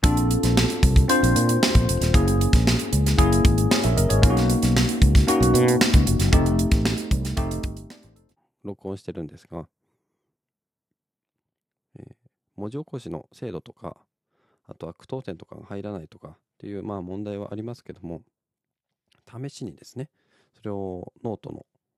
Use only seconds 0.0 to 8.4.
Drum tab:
HH |xxxx-xxxxxxx-xxx|xxxx-xxxxxxx-xxx|xxxx-xxxxxxx-xxx|xxxx-xxxxxxx-xxx|
SD |---oo-------o--o|---oo--o----o---|-o-oo--o----o--o|---oo--o----o--o|
BD |o-----oo-----o--|o--o----o-o-----|o-----oo-----o--|o--o--o-o-o-----|